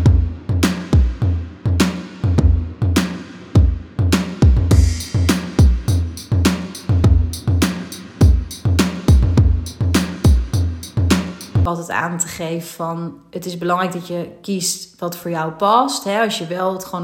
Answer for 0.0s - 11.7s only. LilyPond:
\new DrumStaff \with { instrumentName = "Drums" } \drummode { \time 4/4 \tempo 4 = 103 <bd tomfh>8. tomfh16 sn8 bd8 tomfh8. tomfh16 sn8. tomfh16 | <bd tomfh>8. tomfh16 sn4 <bd tomfh>8. tomfh16 sn8 bd16 tomfh16 | <cymc bd tomfh>8 tamb16 tomfh16 <sn tamb>8 <bd tamb>8 <tamb tomfh>8 tamb16 tomfh16 <sn tamb>8 tamb16 tomfh16 | <bd tomfh>8 tamb16 tomfh16 <sn tamb>8 tamb8 <bd tamb tomfh>8 tamb16 tomfh16 <sn tamb>8 <bd tamb>16 tomfh16 |
<bd tomfh>8 tamb16 tomfh16 <sn tamb>8 <bd tamb>8 <tamb tomfh>8 tamb16 tomfh16 <sn tamb>8 tamb16 tomfh16 | }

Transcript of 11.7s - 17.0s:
altijd aan te geven van het is belangrijk dat je kiest wat voor jou past. Hè? Als je wel het gewoon